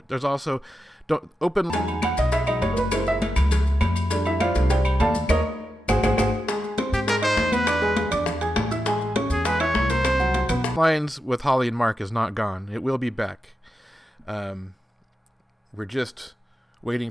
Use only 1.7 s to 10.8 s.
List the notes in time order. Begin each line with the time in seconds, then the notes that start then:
Already playing: E2
1.73 F#3 G#3 D#4 G#5, cowbell, high conga, low agogo, maracas
1.88 high conga, low agogo, maracas
2.02 F#5, cowbell, high conga, low timbale, low agogo, claves, maracas
2.17 B1 D#5, cowbell, high conga, maracas
2.32 E5, cowbell, high conga, low agogo, maracas
2.47 F#3 G#3 D#4 D#5, high conga, low agogo, claves, maracas
2.62 F#1 C#5, cowbell, high conga, low timbale, low agogo, maracas
2.73 A#4, high conga, maracas
2.78 B4
2.91 G#3 A#3 E4 C5, cowbell, high conga, low agogo, claves, maracas
3.06 E5, high conga, maracas
3.21 cowbell, high conga, low timbale, low agogo, maracas
3.36 C#2, cowbell, high conga, low conga, low agogo, claves, maracas
3.51 cowbell, high conga, low conga, low agogo, maracas
3.65 high conga, maracas
3.80 F2, cowbell, high conga, low timbale, low agogo, claves, maracas
3.96 low agogo, maracas
4.10 G3 A3 D4, cowbell, low agogo, maracas
4.25 E4 E5, high conga, low agogo, maracas
4.40 F4 C5 D5 F5, cowbell, high conga, low timbale, low agogo, claves, maracas
4.55 C2 G3 A3 D4, cowbell, high conga, maracas
4.70 G4 C5 D5 G5, cowbell, high conga, low agogo, maracas
4.85 high conga, low agogo, claves, maracas
5.00 D#2 A4 D5 F5 A5, cowbell, high conga, low timbale, low agogo, maracas
5.15 high conga, maracas
5.29 D#2 A#4 C#5 D#5, cowbell, high conga, high timbale, claves, maracas
5.88 G#1 F#4 G#4 C5, cowbell, high conga, high timbale, claves, maracas
6.03 G#1 F#4 G#4 C5, cowbell, high conga, high timbale, claves, maracas
6.17 G#1 F#4 G#4 C5, cowbell, high conga, high timbale, claves, maracas
6.48 G#3 G#4 G#5, high bongo, high conga, high timbale, maracas
6.63 high conga, maracas
6.78 C4 C5 C6, high bongo, high conga, high timbale, low timbale, claves, maracas
6.92 G#2 G4, high conga, maracas
7.07 G#3 G#4 A#4 G#5, high bongo, high conga, high timbale, maracas
7.22 D#4 C5 D#5 D#6, high conga, high timbale, claves, maracas
7.37 E2, high bongo, low bongo, high conga, low timbale, maracas
7.52 B3 B4 B5, high conga, high timbale, maracas
7.66 D4 D5 D6, high bongo, high conga, high timbale, claves, maracas
7.82 G#3 G#4 G#5, high bongo, high conga, maracas
7.97 high bongo, high conga, high timbale, low timbale, maracas
8.11 E2 D4 D5 D6, high bongo, low conga, high timbale, claves, maracas
8.26 high bongo, high conga, low conga, maracas
8.41 G#4 G#5 G#6, high conga, high timbale, maracas
8.56 A1, high bongo, low bongo, high conga, high timbale, low timbale, claves, maracas
8.71 E4 E5 E6, high bongo, high conga, maracas
8.85 G#3 G#4 G#5, high bongo, high conga, high timbale, maracas
9.00 high conga, maracas
9.16 C#4 C#5 C#6, high bongo, high conga, high timbale, low timbale, claves, maracas
9.30 E2 G#4, high conga, maracas
9.45 G#3 G#4 B4 G#5, high bongo, high conga, high timbale, maracas
9.60 E4 C#5 E5 E6, high conga, high timbale, claves, maracas
9.74 C2, high bongo, low bongo, high conga, low timbale, maracas
9.90 A#3 A#4 C5 A#5, high conga, high timbale, maracas
10.04 C4 C5 C6, high bongo, high conga, high timbale, claves, maracas
10.19 F#3 F#4 F#5, high bongo, high conga, maracas
10.34 high bongo, high conga, high timbale, low timbale, maracas
10.49 B1 B3 B4 B5, high bongo, low conga, high timbale, claves, maracas
10.64 high bongo, high conga, maracas